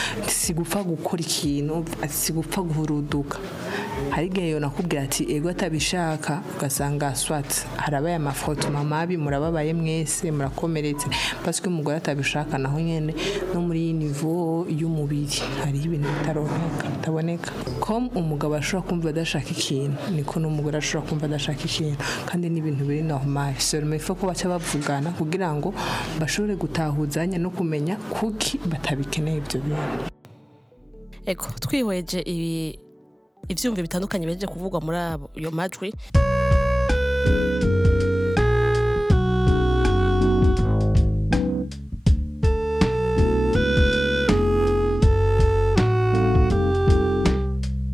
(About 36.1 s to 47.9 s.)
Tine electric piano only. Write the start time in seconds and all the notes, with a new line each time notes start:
37.25 F#3 B3 C#4 D#4 G#4
39.46 F#3 B3 C#4 D#4 G#4
40.20 F#3 B3 C#4 D#4 F#4
41.31 F#3 B3 C#4 D#4 B4
43.16 A3 B3 D4 E4 F#4
44.28 A3 B3 D4 E4 G#4
46.13 G3 C4 D#4 A4 F5
46.87 G3 C4 D#4 F4 A4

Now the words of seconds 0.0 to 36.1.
Si gupfa gukora ikintu si gupfa guhuruduka. Hari igihe yonakubwira ati ego atabishaka. Ugasanga swat harabaye amafoto mamabi murababaye mwese murakomeretse. Que umugore atabishaka naho nyene no muri iyi nivo y'umubiri hariho ibintu bitaroneka bitaboneka. Com umugabo ashobora kumva adashaka ikintu niko n'umugore ashobora kumva adashaka ikintu kandi n'ibintu biri normal. Seulement il faut ko baca bavugana kugira ngo bashobore gutahuzanya no kumenya kuki batabikeneye ibyo bintu. Eko twihweje ibi ivyumvi bitandukanye beje kuvugwa muri abo iyo majwi